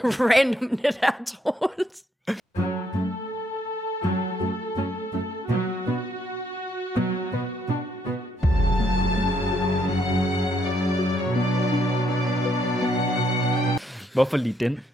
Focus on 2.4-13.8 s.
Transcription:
2.57 F#2 F#3 A4
2.94 F#2 A3
4.04 F#2 F#3
4.40 F#2 A3 F#4
4.76 F#2 A3 C#4
5.13 F#2 A3 C#4
5.50 B2 F#3 B3 F#4
5.87 B2 B3 D4
6.96 B2 F#3 B3
7.33 B2 B3 B4
7.69 B2 D4
8.06 B2 B3 F#4
8.42 F#2 C#3 F#3 A5, taiko, impact
8.80 A3
9.17 A3
9.53 F#4
9.89 F#3 F#5
10.63 D5
10.99 F#4
11.18 C#5
11.35 B2 B3 D4 D5
11.72 D4
12.09 D4 D5
12.45 B4
12.82 B3 F#5
13.54 G5

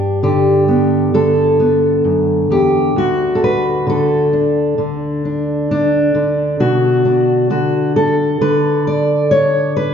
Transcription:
Already playing: G2 D4 G4
0.23 D3 G4
0.68 B3
1.14 D3 A4
1.60 B3
2.04 F#2
2.50 E2 G4
2.96 D2 F#4
3.35 A4
3.44 B4
3.87 D3 A4
4.33 D4
4.78 D3
5.25 D4
5.71 D4
6.15 D3
6.60 B2 F#4
7.05 D4
7.50 D3 F#4
7.96 A4
8.41 D3 B4
8.87 D5
9.31 C#5
9.77 B4

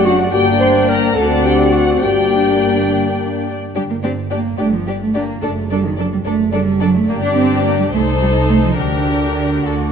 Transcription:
Already playing: F#1 F#2 A3 D4
0.05 F#3 D4 F#4 D5 F#5
0.20 A3 F#4 D5 F#5
0.33 G1 G2 A#3 D4 G4 D5 G5
0.60 C5 C6
0.89 A#4 A#5
1.15 D2 C4 D4 F#4 A4 D5 F#5 A5
1.44 G4 G5
1.72 F#4 F#5
2.01 G1 G2 A#3 D4 G4 D5 G5
3.75 G1 G3 D4 G4 D5
3.89 A#3
4.02 C4 D4 G4 D5
4.30 A#3 D4 G4 D5
4.58 G1 A3 D4 G4 D5
4.73 F3
4.87 G3 D4 G4 D5
5.01 A3
5.14 A#3 D4 G4 D5
5.42 F#1 A3 D4 A4 D5
5.70 G3 D4 A4 D5
5.84 D#3
5.97 F#3 D4 A4 D5
6.12 G3
6.25 F#1 A3 D4 A4 D5
6.53 G3 D4 A4 D5
6.80 F#3 D4 A4 D5
6.95 A3
7.08 G1 A#3 D4 G4 D5
7.23 D4
7.37 C4
7.65 A#3
7.79 G3
7.92 C2 A3 D#4 A4 C5
8.21 G3
8.50 A3
8.64 F3
8.78 D2 D3 D4 G4 A#4
9.65 D2 D4 F#4 A4

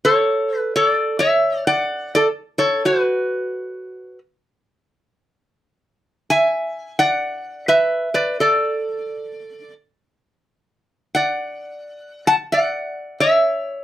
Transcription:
0.05 A4 C#5
0.58 B4
0.76 A4 C#5
0.88 D5
1.19 C#5 E5
1.67 D5 F#5
2.15 A4 D5
2.58 A4 C#5
2.85 F#4 B4
6.30 E5 G#5
6.99 D5 F#5
7.68 B4 E5
8.14 B4 D5
8.40 A4 D5
11.15 D5 F#5
12.27 F#5 A5
12.52 D5 F#5
13.20 C#5 E5

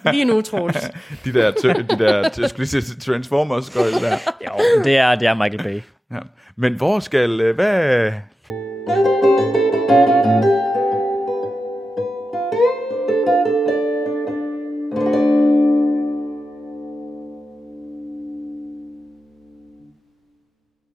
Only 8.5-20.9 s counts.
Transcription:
Already playing: A2 A4
8.87 A2 G4 C5
9.04 G4 C5
9.22 C#4 G4 C5
9.37 A2 E4 A4
9.54 E4 A4
9.72 C#4 E4 A4
9.88 B2 C#4 F4
10.07 C#4 F4
10.23 A2 C#4 F4
10.41 G2 G4
10.74 B3
10.92 G2
11.27 B4
11.43 G2
11.97 G2 B4
12.33 F4
12.52 D2 C5
12.90 D4
13.08 D2 A4
13.26 F4
13.39 A4
13.45 D4 A4
13.66 D2 D5
14.06 D4
14.27 D2 D4
14.91 D2
14.96 D3
15.00 D4
15.06 F#4
15.13 D5

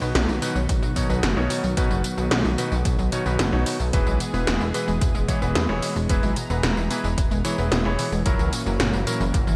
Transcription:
Already playing: D#3 F#3 B3 F#4
0.01 B1 B2 B3 D#4 F#4 B4, tambourine
0.15 B1 B2, snare, closed hi-hat, tambourine
0.28 B1 D#4, tambourine
0.42 B2 D#4 F#4 B4, closed hi-hat, tambourine
0.55 B1 F#3, tambourine
0.69 B1 B2, kick, closed hi-hat, tambourine
0.83 B1 F#3, tambourine
0.96 B2 D#4 F#4 C#5, kick, closed hi-hat, tambourine
1.09 B1 B2 B3 D#4 F#4 B4, tambourine
1.23 F#1 B2, snare, closed hi-hat, tambourine
1.36 B1 B2 D#4 F#4 C#5
1.50 B2, open hi-hat, tambourine
1.63 B1 F#3, tambourine
1.77 B1 B2 D#4 F#4 B4, kick, closed hi-hat, tambourine
1.90 F#1 F#3, tambourine
2.04 B2, closed hi-hat, tambourine
2.17 B1 B2 B3 D#4 F#4 B4, tambourine
2.31 B1 B2, snare, closed hi-hat, tambourine
2.45 B1 D#4, tambourine
2.58 B2 D#4 F#4 B4, closed hi-hat, tambourine
2.72 B1 F#3, tambourine
2.85 B1 B2, kick, closed hi-hat, tambourine
2.99 B1 F#3, tambourine
3.12 B2 D#4 F#4 C#5, closed hi-hat, tambourine
3.26 B1 B2 B3 D#4 F#4 B4, tambourine
3.39 F#1 B2, snare, closed hi-hat, tambourine
3.53 B1 B2 D#4 F#4 C#5
3.66 B2, open hi-hat, tambourine
3.80 B1 F#3, tambourine
3.93 E1 B2 E3 G#3 E4 G#4 B4, kick, closed hi-hat, tambourine
4.06 B1 G#3, tambourine
4.20 B2, closed hi-hat, tambourine
4.34 E1 E3 B3 E4 G#4 B4, tambourine
4.47 E1 B2, snare, closed hi-hat, tambourine
4.61 E1 E4, tambourine
4.74 B2 E3 E4 G#4 B4, closed hi-hat, tambourine
4.88 E1 G#3, tambourine
5.01 E1 B2, kick, closed hi-hat, tambourine
5.15 E1 G#3, tambourine
5.28 B2 E3 E4 G#4 C#5, kick, closed hi-hat, tambourine
5.42 E1 E3 B3 E4 G#4 B4, tambourine
5.55 E2 B2, snare, closed hi-hat, tambourine
5.69 E1 E3 E4 G#4 C#5
5.82 B2, open hi-hat, tambourine
5.96 E1 G#3, tambourine
6.09 E1 B2 E3 E4 G#4 B4 A#5, kick, closed hi-hat, tambourine
6.23 B1 G#3, tambourine
6.36 B2, closed hi-hat, tambourine
6.50 E1 E3 B3 E4 G#4 B4, tambourine
6.63 E1 B2, snare, closed hi-hat, tambourine
6.77 E1 E4, tambourine
6.91 B2 E3 E4 G#4 B4, closed hi-hat, tambourine
7.04 E1 G#3, tambourine
7.18 E1 B2, kick, closed hi-hat, tambourine
7.31 E1 G#3, tambourine
7.45 B2 E3 E4 G#4 C#5, closed hi-hat, tambourine
7.58 E1 E3 B3 E4 G#4 B4, tambourine
7.72 E1 B2, snare, closed hi-hat, tambourine
7.85 E1 E3 E4 G#4 C#5
7.99 B2, open hi-hat, tambourine
8.12 E1 G#3, tambourine
8.26 F#1 A#2 F#3 C#4 E4 F#4 A#4, kick, closed hi-hat, tambourine
8.39 C#2 E3, tambourine
8.53 A#2, closed hi-hat, tambourine
8.66 F#1 F#3 E4 F#4 A#4, tambourine
8.80 F#1 A#2, snare, closed hi-hat, tambourine
8.93 F#1 A#3, tambourine
9.07 A#2 F#3 E4 F#4 A#4, closed hi-hat, tambourine
9.20 F#1 E3, tambourine
9.34 F#1 A#2, kick, closed hi-hat, tambourine
9.47 F#1 E3, tambourine

